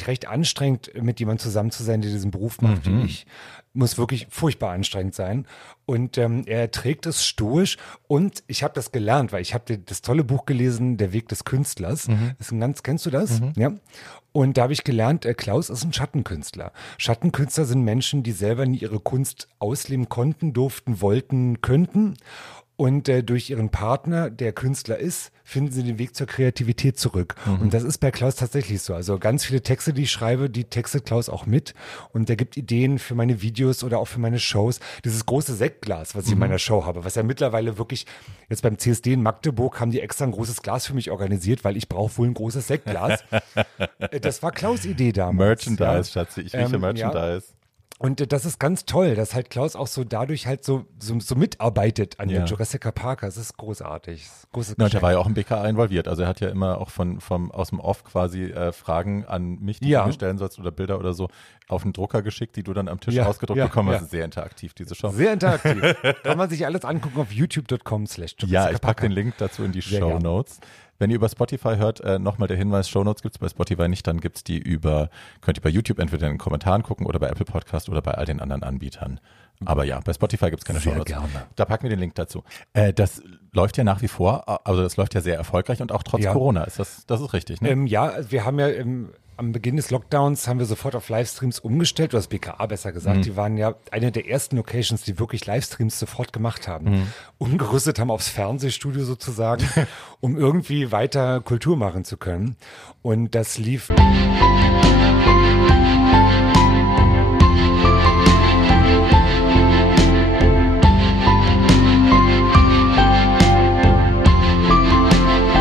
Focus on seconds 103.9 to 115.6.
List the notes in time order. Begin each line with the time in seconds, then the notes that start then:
Already playing: C4 E4 A4
103.97 G1 G3 C4 F4 G4 A4 A5, kick, floor tom
104.40 G1 F4 B5
104.62 floor tom
104.83 G1 C4 F4 G4 A4, snare
105.26 G1 F4 C6
105.68 G1 C4 F4 G5, kick, floor tom
105.73 G4 A4
106.12 G1 A4 A5
106.55 G1 F4 B5, snare
106.98 G1 A4, floor tom
107.40 F1 F3 C4 E4 F4 A4 E5 C6, kick, floor tom
107.83 F1 E4 D6
108.05 C6, floor tom
108.26 F1 C4 E4 F4 A4, snare
108.69 F1 E4 G5, floor tom
109.10 F1 C4 F4 A5, kick, floor tom
109.15 E4 A4
109.55 F1 A4
109.97 F1 E4, snare
110.40 F1 A4, floor tom
110.82 G1 G3 C4 F4 G4 A4 A5, kick, floor tom
111.26 G1 F4 B5
111.47 floor tom
111.68 G1 C4 F4 G4 A4, snare
112.11 G1 F4 C6
112.52 G1 C4 F4 D6, kick, floor tom
112.58 G4 A4
112.97 G1 A4 G5
113.40 G1 F4, snare
113.83 G1 A4, floor tom
114.25 F1 F3 C4 E4 F4 A4 E5 C6, kick, floor tom
114.69 F1 E4 D6
114.91 C6, floor tom
115.11 F1 C4 E4 F4 A4, snare
115.54 F1 E4 G5